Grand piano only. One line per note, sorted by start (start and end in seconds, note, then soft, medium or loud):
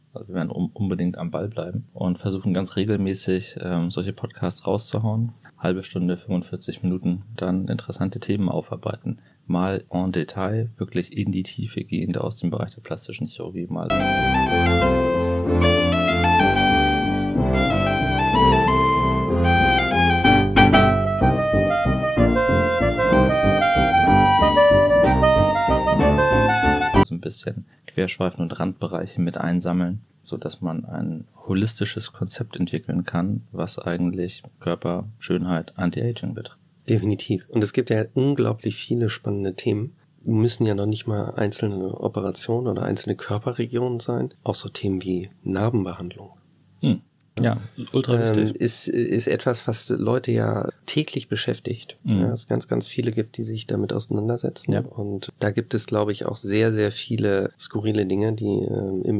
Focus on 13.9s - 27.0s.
13.90 14.17 G1 soft
13.90 14.17 G2 soft
13.90 14.16 E3 soft
13.90 14.17 G3 soft
13.90 14.17 C4 soft
13.90 14.18 G4 soft
14.17 14.49 C2 soft
14.17 14.49 C3 soft
14.17 14.48 E3 soft
14.17 14.49 G3 soft
14.17 14.49 C4 soft
14.17 14.50 G4 soft
14.48 14.81 F2 medium
14.48 14.79 F3 medium
14.48 14.80 A3 soft
14.48 14.81 C4 soft
14.48 14.82 A4 medium
14.81 15.12 C2 soft
14.81 15.12 C3 soft
14.81 15.11 F3 soft
14.81 15.12 A3 soft
14.81 15.13 C4 soft
14.85 15.14 A4 soft
15.14 15.44 F2 soft
15.14 15.42 F3 soft
15.14 15.44 A3 soft
15.14 15.44 C4 soft
15.14 15.45 A4 soft
15.45 15.75 F2 medium
15.45 15.74 F3 medium
15.45 15.75 A3 medium
15.45 15.76 D4 medium
15.45 15.77 A4 medium
15.76 16.07 F2 soft
15.76 16.05 F3 soft
15.76 16.07 A3 soft
15.76 16.07 D4 soft
15.76 16.08 A4 soft
16.07 16.39 F2 soft
16.07 16.08 F3 soft
16.07 16.39 F3 soft
16.07 16.39 A3 soft
16.07 16.39 D4 soft
16.11 16.40 A4 soft
16.39 16.71 G1 medium
16.39 16.71 G2 medium
16.39 16.69 D3 soft
16.39 16.70 G3 soft
16.39 16.71 B3 soft
16.39 16.72 G4 medium
16.70 17.03 D2 soft
16.70 17.01 D3 soft
16.70 17.02 G3 soft
16.70 17.03 B3 soft
16.74 17.04 G4 soft
17.03 17.36 G1 soft
17.03 17.36 G2 soft
17.03 17.34 D3 soft
17.03 17.35 G3 soft
17.03 17.36 B3 soft
17.07 17.37 G4 soft
17.36 17.68 C2 medium
17.36 17.68 C3 medium
17.36 17.66 D3 medium
17.36 17.67 G3 soft
17.36 17.69 C4 soft
17.36 17.69 E4 medium
17.68 18.00 G1 soft
17.68 18.00 G2 soft
17.68 17.98 D3 soft
17.68 17.99 G3 soft
17.68 18.01 C4 soft
17.72 18.01 E4 soft
17.99 18.32 C2 soft
17.99 18.32 C3 soft
17.99 18.31 D3 soft
17.99 18.32 G3 soft
17.99 18.33 C4 soft
18.04 18.33 E4 soft
18.31 18.64 C2 medium
18.31 18.64 C3 medium
18.31 18.62 E3 soft
18.31 18.64 A3 medium
18.31 18.64 C4 soft
18.31 18.65 A4 medium
18.64 18.96 C2 soft
18.64 18.96 C3 soft
18.64 18.94 E3 soft
18.64 18.95 A3 soft
18.64 18.96 C4 soft
18.64 18.97 A4 soft
18.95 19.28 C2 soft
18.95 19.28 C3 soft
18.95 19.27 E3 soft
18.95 19.27 A3 soft
18.95 19.28 C4 soft
18.99 19.29 A4 soft
19.29 19.59 F2 medium
19.29 19.57 F3 medium
19.29 19.58 G#3 soft
19.29 19.59 C4 soft
19.29 19.60 G#4 medium
19.58 19.91 C2 soft
19.58 19.91 C3 soft
19.58 19.89 F3 soft
19.58 19.90 G#3 soft
19.58 19.91 C4 soft
19.62 19.92 G#4 soft
19.92 20.23 F2 soft
19.92 20.23 F3 soft
19.92 20.22 G#3 soft
19.92 20.23 C4 soft
19.92 20.24 G#4 soft
20.24 20.35 B2 medium
20.24 20.35 D3 medium
20.24 20.35 G3 medium
20.56 20.67 B2 medium
20.56 20.67 D3 medium
20.56 20.67 G3 medium
20.73 20.83 B2 medium
20.73 20.83 D3 medium
20.73 20.83 G3 medium
21.21 21.34 C2 medium
21.21 21.34 C3 medium
21.21 21.34 D#3 medium
21.21 21.34 G3 medium
21.21 21.34 C4 medium
21.21 21.35 G4 medium
21.53 21.67 G1 soft
21.53 21.67 G2 soft
21.53 21.66 D#3 soft
21.53 21.67 G3 soft
21.53 21.67 C4 soft
21.53 21.67 G4 soft
21.85 21.99 C2 soft
21.85 21.99 C3 soft
21.85 21.99 D#3 soft
21.85 21.99 G3 soft
21.85 21.99 C4 soft
21.85 21.99 G4 soft
22.17 22.30 A#1 medium
22.17 22.30 A#2 medium
22.17 22.30 D3 medium
22.17 22.30 F3 medium
22.17 22.30 A#3 medium
22.17 22.30 F4 medium
22.49 22.62 F1 soft
22.49 22.62 F2 soft
22.49 22.62 D3 soft
22.49 22.62 F3 soft
22.49 22.62 A#3 soft
22.49 22.62 F4 soft
22.80 22.94 A#1 soft
22.80 22.94 A#2 soft
22.80 22.94 D3 soft
22.80 22.94 F3 soft
22.80 22.94 A#3 soft
22.80 22.94 F4 soft
23.00 23.04 A1 soft
23.05 23.08 A#1 medium
23.05 23.12 B1 medium
23.12 23.25 C2 medium
23.12 23.25 C3 medium
23.12 23.25 D#3 medium
23.12 23.25 G3 medium
23.12 23.25 C4 medium
23.12 23.25 G4 medium
23.43 23.57 G1 soft
23.43 23.57 G2 soft
23.43 23.57 D#3 soft
23.43 23.57 G3 soft
23.43 23.57 C4 soft
23.43 23.57 G4 soft
23.75 23.88 C2 soft
23.75 23.88 C3 medium
23.75 23.88 D#3 soft
23.75 23.88 G3 soft
23.75 23.88 C4 soft
23.75 23.88 G4 soft
23.95 23.99 E2 soft
23.95 24.03 F2 medium
24.03 24.07 F#2 medium
24.03 24.20 G2 medium
24.03 24.20 D3 medium
24.03 24.20 G3 medium
24.07 24.21 G1 medium
24.07 24.21 B3 medium
24.07 24.21 G4 medium
24.39 24.52 D2 soft
24.39 24.52 D3 soft
24.39 24.52 G3 soft
24.39 24.52 B3 soft
24.39 24.52 G4 soft
24.71 24.85 G1 soft
24.71 24.85 G2 soft
24.71 24.85 D3 soft
24.71 24.85 G3 soft
24.71 24.85 B3 soft
24.71 24.85 G4 soft
24.91 24.95 A1 soft
24.95 24.99 A#1 soft
24.95 25.03 B1 medium
25.03 25.17 C2 medium
25.03 25.17 C3 medium
25.03 25.17 D#3 medium
25.03 25.17 G3 medium
25.03 25.17 C4 medium
25.03 25.17 G4 medium
25.36 25.49 G1 soft
25.36 25.49 G2 soft
25.36 25.49 D#3 soft
25.36 25.49 G3 soft
25.36 25.49 C4 soft
25.36 25.49 G4 soft
25.67 25.81 C2 soft
25.67 25.81 C3 soft
25.67 25.81 D#3 soft
25.67 25.81 G3 soft
25.67 25.81 C4 soft
25.67 25.81 G4 soft
25.88 25.92 B1 soft
25.92 25.96 C2 medium
25.92 25.99 C#2 medium
25.99 26.13 D2 medium
25.99 26.13 D3 medium
25.99 26.13 A3 medium
25.99 26.13 C4 medium
25.99 26.13 F#4 medium
26.31 26.44 A1 soft
26.31 26.44 A2 soft
26.31 26.44 D3 soft
26.31 26.44 A3 soft
26.31 26.44 C4 soft
26.31 26.44 F#4 soft
26.63 26.76 D2 soft
26.63 26.76 D3 soft
26.63 26.76 A3 soft
26.63 26.77 C4 soft
26.63 26.77 F#4 soft
26.94 27.03 G1 medium
26.94 27.03 G2 medium
26.94 27.03 D3 medium
26.94 27.03 G3 medium
26.94 27.03 B3 medium
26.94 27.03 G4 medium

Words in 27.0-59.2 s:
so ein bisschen Querschweifen und Randbereiche mit einsammeln, so dass man ein holistisches Konzept entwickeln kann, was eigentlich Körper, Schönheit, Anti-Aging betrifft. Definitiv. Und es gibt ja unglaublich viele spannende Themen müssen ja noch nicht mal einzelne Operationen oder einzelne Körperregionen sein. Auch so Themen wie Narbenbehandlung. Ja, ultra wichtig. Ähm, ist, ist etwas, was Leute ja täglich beschäftigt. Mhm. Ja, es ganz, ganz viele gibt, die sich damit auseinandersetzen. Ja. Und da gibt es, glaube ich, auch sehr, sehr viele skurrile Dinge, die ähm, im